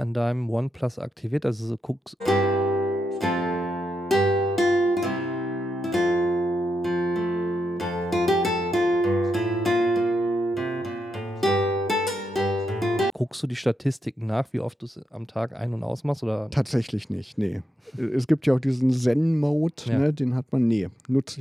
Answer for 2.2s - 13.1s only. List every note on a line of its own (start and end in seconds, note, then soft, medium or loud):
2.25 3.16 G2 medium
2.25 3.16 G3 soft
2.25 3.17 C4 soft
2.25 3.17 E4 soft
2.25 3.20 G4 medium
3.21 4.13 F2 medium
3.21 4.10 F3 medium
3.21 4.10 C4 medium
3.21 4.10 F4 medium
3.21 4.10 A4 medium
4.11 5.00 G2 medium
4.11 4.57 G4 loud
4.58 4.95 F4 loud
4.97 5.03 F4 medium
5.02 5.90 C3 medium
5.02 5.90 G3 soft
5.02 7.15 C4 soft
5.02 5.83 E4 medium
5.84 5.92 E4 medium
5.92 7.79 F2 medium
5.92 7.80 F4 medium
6.84 7.76 F3 medium
7.16 7.76 A3 soft
7.80 8.73 F2 medium
7.80 8.12 A4 soft
8.12 8.28 F4 medium
8.28 8.43 G4 medium
8.45 8.73 A4 loud
8.73 9.03 F2 medium
8.73 9.64 F4 medium
9.04 9.33 G2 medium
9.34 9.65 A2 medium
9.34 9.65 E4 medium
9.65 10.55 A#2 medium
9.65 11.42 F4 medium
9.96 11.42 A#3 soft
10.57 10.84 C3 medium
10.85 11.15 A#2 medium
11.14 11.45 A2 medium
11.43 12.36 G2 medium
11.43 11.89 G4 loud
11.90 12.07 A4 loud
12.07 12.35 A#4 loud
12.36 12.68 G2 medium
12.36 12.81 G4 medium
12.68 12.99 A2 medium
12.82 12.98 F4 medium
12.99 13.10 A#2 medium
12.99 13.10 G4 medium